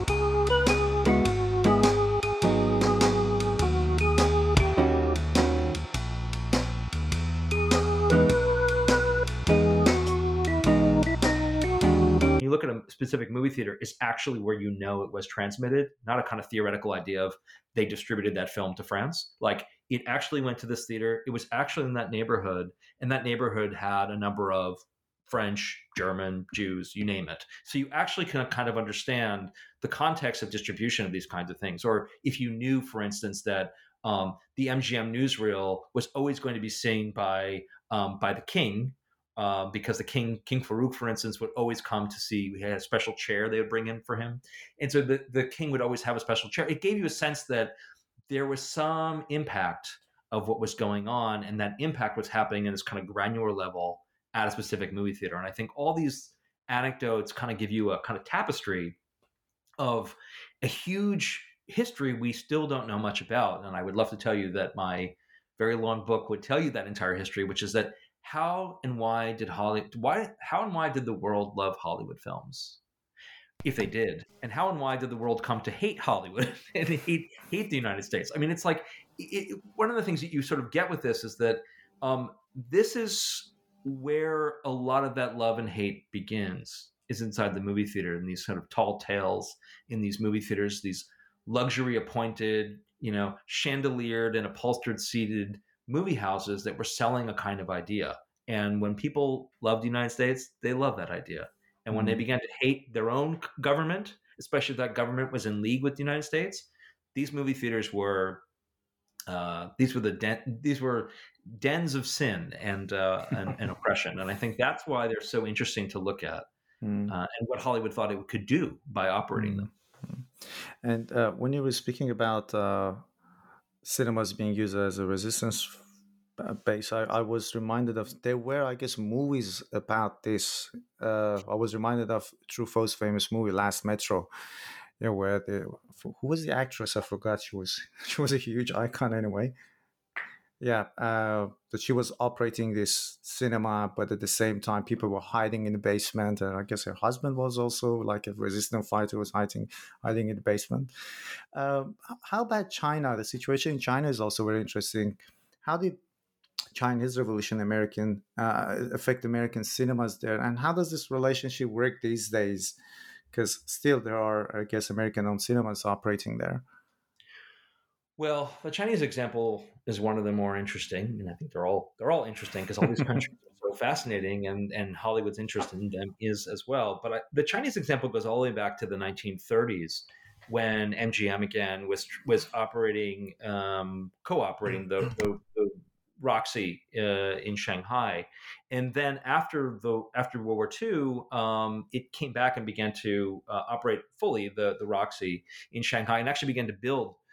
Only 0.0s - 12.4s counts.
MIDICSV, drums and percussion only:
0, 0, Header, 1, 2, 480
1, 0, Start_track
1, 0, Tempo, 587084
1, 61, Time_signature, 4, 2, 24, 8
1, 10143, End_track
2, 0, Start_track
2, 0, Title_t, "Drums"
2, 63, Note_on_c, 9, 36, 34
2, 63, Note_on_c, 9, 51, 64
2, 144, Note_off_c, 9, 36, 0
2, 145, Note_off_c, 9, 51, 0
2, 381, Note_on_c, 9, 51, 45
2, 463, Note_off_c, 9, 51, 0
2, 542, Note_on_c, 9, 44, 58
2, 542, Note_on_c, 9, 51, 63
2, 543, Note_on_c, 9, 38, 63
2, 624, Note_off_c, 9, 44, 0
2, 624, Note_off_c, 9, 51, 0
2, 625, Note_off_c, 9, 38, 0
2, 859, Note_on_c, 9, 51, 42
2, 941, Note_off_c, 9, 51, 0
2, 1023, Note_on_c, 9, 36, 31
2, 1023, Note_on_c, 9, 51, 61
2, 1104, Note_off_c, 9, 36, 0
2, 1105, Note_off_c, 9, 51, 0
2, 1341, Note_on_c, 9, 51, 44
2, 1423, Note_off_c, 9, 51, 0
2, 1498, Note_on_c, 9, 38, 64
2, 1498, Note_on_c, 9, 44, 65
2, 1498, Note_on_c, 9, 51, 61
2, 1579, Note_off_c, 9, 44, 0
2, 1579, Note_off_c, 9, 51, 0
2, 1580, Note_off_c, 9, 38, 0
2, 1820, Note_on_c, 9, 51, 43
2, 1901, Note_off_c, 9, 51, 0
2, 1976, Note_on_c, 9, 51, 61
2, 1979, Note_on_c, 9, 36, 32
2, 2058, Note_off_c, 9, 51, 0
2, 2061, Note_off_c, 9, 36, 0
2, 2298, Note_on_c, 9, 51, 47
2, 2299, Note_on_c, 9, 38, 53
2, 2380, Note_off_c, 9, 51, 0
2, 2381, Note_off_c, 9, 38, 0
2, 2459, Note_on_c, 9, 38, 69
2, 2459, Note_on_c, 9, 44, 51
2, 2459, Note_on_c, 9, 51, 67
2, 2540, Note_off_c, 9, 44, 0
2, 2540, Note_off_c, 9, 51, 0
2, 2541, Note_off_c, 9, 38, 0
2, 2780, Note_on_c, 9, 51, 45
2, 2862, Note_off_c, 9, 51, 0
2, 2936, Note_on_c, 9, 51, 60
2, 2937, Note_on_c, 9, 36, 32
2, 3018, Note_off_c, 9, 51, 0
2, 3019, Note_off_c, 9, 36, 0
2, 3255, Note_on_c, 9, 51, 45
2, 3337, Note_off_c, 9, 51, 0
2, 3416, Note_on_c, 9, 38, 65
2, 3416, Note_on_c, 9, 44, 52
2, 3416, Note_on_c, 9, 51, 69
2, 3497, Note_off_c, 9, 44, 0
2, 3497, Note_off_c, 9, 51, 0
2, 3498, Note_off_c, 9, 38, 0
2, 3733, Note_on_c, 9, 51, 71
2, 3735, Note_on_c, 9, 36, 88
2, 3815, Note_off_c, 9, 51, 0
2, 3817, Note_off_c, 9, 36, 0
2, 4214, Note_on_c, 9, 51, 47
2, 4296, Note_off_c, 9, 51, 0
2, 4374, Note_on_c, 9, 44, 55
2, 4374, Note_on_c, 9, 51, 67
2, 4375, Note_on_c, 9, 38, 63
2, 4456, Note_off_c, 9, 44, 0
2, 4456, Note_off_c, 9, 51, 0
2, 4457, Note_off_c, 9, 38, 0
2, 4697, Note_on_c, 9, 51, 44
2, 4779, Note_off_c, 9, 51, 0
2, 4857, Note_on_c, 9, 51, 60
2, 4858, Note_on_c, 9, 36, 32
2, 4939, Note_off_c, 9, 51, 0
2, 4940, Note_off_c, 9, 36, 0
2, 5175, Note_on_c, 9, 51, 44
2, 5257, Note_off_c, 9, 51, 0
2, 5336, Note_on_c, 9, 44, 57
2, 5336, Note_on_c, 9, 51, 59
2, 5337, Note_on_c, 9, 38, 65
2, 5418, Note_off_c, 9, 44, 0
2, 5418, Note_off_c, 9, 51, 0
2, 5419, Note_off_c, 9, 38, 0
2, 5661, Note_on_c, 9, 51, 45
2, 5743, Note_off_c, 9, 51, 0
2, 5820, Note_on_c, 9, 36, 31
2, 5820, Note_on_c, 9, 51, 59
2, 5902, Note_off_c, 9, 36, 0
2, 5902, Note_off_c, 9, 51, 0
2, 6139, Note_on_c, 9, 51, 46
2, 6221, Note_off_c, 9, 51, 0
2, 6304, Note_on_c, 9, 44, 56
2, 6304, Note_on_c, 9, 51, 71
2, 6305, Note_on_c, 9, 38, 63
2, 6386, Note_off_c, 9, 38, 0
2, 6386, Note_off_c, 9, 44, 0
2, 6386, Note_off_c, 9, 51, 0
2, 6621, Note_on_c, 9, 51, 44
2, 6703, Note_off_c, 9, 51, 0
2, 6780, Note_on_c, 9, 51, 60
2, 6782, Note_on_c, 9, 36, 34
2, 6862, Note_off_c, 9, 51, 0
2, 6864, Note_off_c, 9, 36, 0
2, 7099, Note_on_c, 9, 51, 45
2, 7180, Note_off_c, 9, 51, 0
2, 7260, Note_on_c, 9, 44, 54
2, 7260, Note_on_c, 9, 51, 68
2, 7261, Note_on_c, 9, 38, 67
2, 7342, Note_off_c, 9, 44, 0
2, 7342, Note_off_c, 9, 51, 0
2, 7343, Note_off_c, 9, 38, 0
2, 7581, Note_on_c, 9, 51, 47
2, 7663, Note_off_c, 9, 51, 0
2, 7740, Note_on_c, 9, 51, 57
2, 7742, Note_on_c, 9, 36, 35
2, 7822, Note_off_c, 9, 51, 0
2, 7824, Note_off_c, 9, 36, 0
2, 8061, Note_on_c, 9, 51, 64
2, 8062, Note_on_c, 9, 38, 83
2, 8143, Note_off_c, 9, 51, 0
2, 8144, Note_off_c, 9, 38, 0
2, 8225, Note_on_c, 9, 44, 57
2, 8307, Note_off_c, 9, 44, 0
2, 8539, Note_on_c, 9, 51, 45
2, 8621, Note_off_c, 9, 51, 0
2, 8696, Note_on_c, 9, 51, 59
2, 8699, Note_on_c, 9, 36, 33
2, 8777, Note_off_c, 9, 51, 0
2, 8781, Note_off_c, 9, 36, 0
2, 9015, Note_on_c, 9, 51, 43
2, 9096, Note_off_c, 9, 51, 0
2, 9175, Note_on_c, 9, 44, 59
2, 9175, Note_on_c, 9, 51, 67
2, 9176, Note_on_c, 9, 38, 65
2, 9256, Note_off_c, 9, 44, 0
2, 9256, Note_off_c, 9, 51, 0
2, 9257, Note_off_c, 9, 38, 0
2, 9495, Note_on_c, 9, 51, 45
2, 9577, Note_off_c, 9, 51, 0
2, 9655, Note_on_c, 9, 51, 57
2, 9657, Note_on_c, 9, 36, 32
2, 9737, Note_off_c, 9, 51, 0
2, 9739, Note_off_c, 9, 36, 0
2, 9981, Note_on_c, 9, 51, 45
2, 10063, Note_off_c, 9, 51, 0
2, 10143, End_track
0, 0, End_of_file